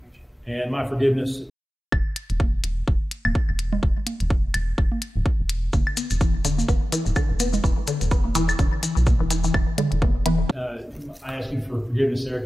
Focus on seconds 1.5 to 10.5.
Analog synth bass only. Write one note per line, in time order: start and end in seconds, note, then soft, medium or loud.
1.92 2.03 E1 medium
2.30 2.60 E1 medium
2.64 2.82 E1 medium
2.88 2.98 E1 medium
3.25 3.33 D1 medium
3.49 3.79 E1 medium
3.83 3.93 E1 loud
4.20 4.50 E1 medium
4.54 4.73 E1 medium
4.78 4.88 E1 loud
5.16 5.23 D1 medium
5.39 5.69 E1 medium
5.73 5.84 E1 loud
6.11 6.41 E1 medium
6.45 6.63 E1 medium
6.69 6.79 E1 medium
7.06 7.14 D1 medium
7.30 7.60 E1 medium
7.64 7.74 E1 loud
8.01 8.31 E1 medium
8.35 8.54 E1 medium
8.59 8.69 E1 loud
8.97 9.14 B1 medium
9.20 9.50 E1 medium
9.54 9.65 E1 loud
9.92 10.22 E1 medium
10.26 10.44 E1 medium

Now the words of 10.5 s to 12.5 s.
Uh, I asked you for forgiveness, Eric.